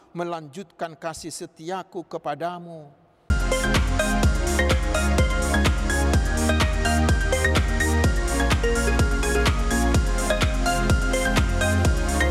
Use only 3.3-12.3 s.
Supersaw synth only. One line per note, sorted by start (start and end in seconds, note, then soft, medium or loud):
3.40 3.61 G#3 medium
3.40 3.61 C4 medium
3.40 3.61 F4 medium
3.40 3.61 C5 medium
3.40 3.61 F5 medium
3.63 3.74 G#3 medium
3.63 3.74 C4 medium
3.63 3.74 F4 medium
3.63 3.74 C5 medium
3.63 3.74 G5 loud
3.75 3.96 G#3 loud
3.75 3.96 C4 medium
3.75 3.96 F4 medium
3.75 3.96 C5 medium
3.99 4.20 G#3 loud
3.99 4.20 C4 medium
3.99 4.20 F4 medium
3.99 4.20 C5 medium
3.99 4.20 G5 loud
4.23 4.56 G#3 medium
4.23 4.56 D#4 medium
4.23 4.56 F4 medium
4.23 4.56 C#5 medium
4.23 4.56 F5 medium
4.59 4.68 G#3 medium
4.59 4.68 D#4 medium
4.59 4.68 F4 medium
4.59 4.68 C#5 medium
4.59 4.68 A#5 medium
4.94 5.15 G#3 medium
4.94 5.15 D#4 medium
4.94 5.15 F4 medium
4.94 5.15 C#5 medium
4.94 5.15 F5 medium
5.18 5.27 G#3 loud
5.18 5.27 D#4 medium
5.18 5.27 F4 medium
5.18 5.27 C#5 medium
5.30 5.51 G#3 medium
5.30 5.51 D#4 medium
5.30 5.51 F4 medium
5.30 5.51 C#5 medium
5.30 5.51 F5 medium
5.54 5.64 G#3 medium
5.54 5.64 D#4 medium
5.54 5.64 F4 medium
5.54 5.64 C#5 medium
5.54 5.64 G#5 loud
5.66 5.87 G#3 loud
5.66 5.87 D#4 medium
5.66 5.87 F4 medium
5.66 5.87 F5 loud
5.90 6.11 G#3 loud
5.90 6.11 D#4 medium
5.90 6.11 F4 medium
5.90 6.11 C#5 medium
5.90 6.11 G#5 loud
6.13 6.46 G4 medium
6.49 6.58 A#3 medium
6.49 6.58 D#4 medium
6.49 6.58 G4 medium
6.49 6.58 D#5 medium
6.49 6.58 G5 medium
6.61 6.82 A#3 medium
6.61 6.82 D#4 medium
6.61 6.82 A#5 medium
6.85 7.05 A#3 medium
6.85 7.05 D#4 medium
6.85 7.05 G4 medium
6.85 7.05 D#5 medium
6.85 7.05 G5 loud
7.09 7.18 A#3 loud
7.09 7.18 D#4 medium
7.09 7.18 G4 medium
7.09 7.18 G5 loud
7.21 7.42 A#3 medium
7.21 7.42 D#4 medium
7.21 7.42 G4 medium
7.21 7.42 D#5 medium
7.21 7.42 G5 medium
7.44 7.55 A#3 medium
7.44 7.55 D#4 medium
7.44 7.55 G4 medium
7.44 7.55 D#5 medium
7.44 7.55 A#5 loud
7.56 7.77 A#3 loud
7.80 8.01 A#3 medium
7.80 8.01 D#4 medium
7.80 8.01 G4 medium
7.80 8.01 D#5 medium
7.80 8.01 A#5 loud
8.04 8.37 A#3 medium
8.04 8.37 C#4 medium
8.04 8.37 F4 medium
8.04 8.37 C#5 medium
8.04 8.37 F5 medium
8.40 8.49 A#3 medium
8.40 8.49 C#4 medium
8.40 8.49 F4 medium
8.40 8.49 C#5 medium
8.40 8.49 G#5 medium
8.52 8.72 G5 medium
8.75 8.96 A#3 medium
8.75 8.96 C#4 medium
8.75 8.96 F4 medium
8.75 8.96 C#5 medium
8.75 8.96 F5 medium
8.99 9.08 A#3 loud
8.99 9.08 C#4 medium
8.99 9.08 F4 medium
8.99 9.08 C#5 medium
8.99 9.08 F5 loud
9.11 9.21 A#3 medium
9.11 9.21 C#4 medium
9.11 9.21 F4 medium
9.11 9.21 C#5 medium
9.11 9.21 F5 medium
9.23 9.32 A#3 medium
9.23 9.32 C#4 medium
9.23 9.32 F4 medium
9.23 9.32 C#5 medium
9.23 9.32 G#5 medium
9.35 9.44 A#3 medium
9.35 9.44 C#4 medium
9.35 9.44 F4 medium
9.35 9.44 C#5 medium
9.35 9.44 F5 medium
9.71 9.92 A#3 medium
9.71 9.92 C#4 medium
9.71 9.92 F4 medium
9.71 9.92 C#5 medium
9.71 9.92 G#5 loud
9.94 10.27 G#3 medium
9.94 10.27 F4 medium
9.94 10.27 C5 medium
9.94 10.27 F5 medium
10.30 10.39 G#3 medium
10.30 10.39 C4 medium
10.30 10.39 F4 medium
10.30 10.39 C5 medium
10.30 10.39 G#5 medium
10.42 10.63 C4 medium
10.42 10.63 F4 medium
10.42 10.63 G5 medium
10.66 10.86 G#3 medium
10.66 10.86 C4 medium
10.66 10.86 F4 medium
10.66 10.86 C5 medium
10.66 10.86 F5 medium
10.90 10.99 G#3 loud
10.90 10.99 C4 medium
10.90 10.99 C5 medium
11.01 11.22 G#3 medium
11.01 11.22 C4 medium
11.01 11.22 F4 medium
11.01 11.22 C5 medium
11.01 11.22 F5 medium
11.25 11.35 G#3 loud
11.25 11.35 C4 medium
11.25 11.35 F4 medium
11.25 11.35 C5 medium
11.25 11.35 G5 loud
11.37 11.58 G#3 loud
11.37 11.58 C4 medium
11.37 11.58 F4 medium
11.37 11.58 C5 medium
11.37 11.58 F5 loud
11.61 11.82 G#3 medium
11.61 11.82 C4 medium
11.61 11.82 F4 medium
11.61 11.82 C5 medium
11.61 11.82 G5 loud
11.85 12.18 G#3 medium
11.85 12.18 D#4 medium
11.85 12.18 F4 medium
11.85 12.18 C#5 medium
11.85 12.18 F5 medium
12.20 12.30 G#3 medium
12.20 12.30 D#4 medium
12.20 12.30 F4 medium
12.20 12.30 C#5 medium
12.20 12.30 A#5 medium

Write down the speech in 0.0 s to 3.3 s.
melanjutkan kasih setiaku kepadamu.